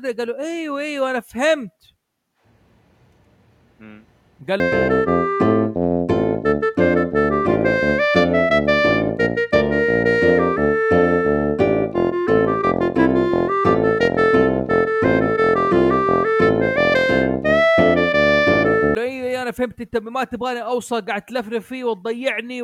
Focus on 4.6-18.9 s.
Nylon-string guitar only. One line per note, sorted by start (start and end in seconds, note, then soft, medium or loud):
4.72 4.96 C4 medium
4.72 4.96 F4 medium
4.72 4.96 A4 medium
5.40 5.64 C4 medium
5.40 5.65 F4 medium
5.40 5.65 A4 medium
6.09 6.33 C4 medium
6.09 6.33 F4 medium
6.09 6.33 A4 medium
6.77 7.02 D4 medium
6.77 7.02 F4 medium
6.77 7.02 A4 medium
7.45 7.70 D4 medium
7.45 7.70 F4 medium
7.45 7.70 G4 medium
8.14 8.39 D4 medium
8.14 8.39 F4 medium
8.14 8.39 A4 medium
8.84 9.08 D4 medium
8.84 9.08 F4 medium
8.84 9.08 A4 medium
9.52 9.77 D4 medium
9.52 9.77 F4 medium
9.52 9.77 A#4 medium
10.22 10.46 D4 medium
10.22 10.46 F4 medium
10.22 10.46 A#4 medium
10.91 11.14 D4 medium
10.91 11.15 F4 medium
10.91 11.15 A4 medium
11.59 11.83 D4 medium
11.59 11.83 F4 medium
11.59 11.83 G4 medium
12.28 12.52 C4 medium
12.28 12.52 F4 medium
12.28 12.52 A4 medium
12.96 13.20 C4 medium
12.96 13.20 F4 medium
12.96 13.20 A4 medium
13.64 13.89 C4 medium
13.64 13.89 F4 medium
13.64 13.89 A4 medium
14.33 14.58 C4 medium
14.33 14.58 F4 medium
14.33 14.58 A4 medium
15.02 15.26 C4 medium
15.02 15.27 F4 medium
15.02 15.27 A4 medium
15.71 15.95 C4 medium
15.71 15.95 F4 medium
15.71 15.96 A4 medium
16.39 16.64 C4 medium
16.39 16.64 F4 medium
16.39 16.64 A4 medium
17.09 17.33 C4 medium
17.09 17.33 F4 medium
17.09 17.33 A4 medium
17.78 18.02 D4 medium
17.78 18.02 F4 medium
17.78 18.02 A4 medium
18.47 18.71 D4 medium
18.47 18.71 F4 medium
18.47 18.71 A4 medium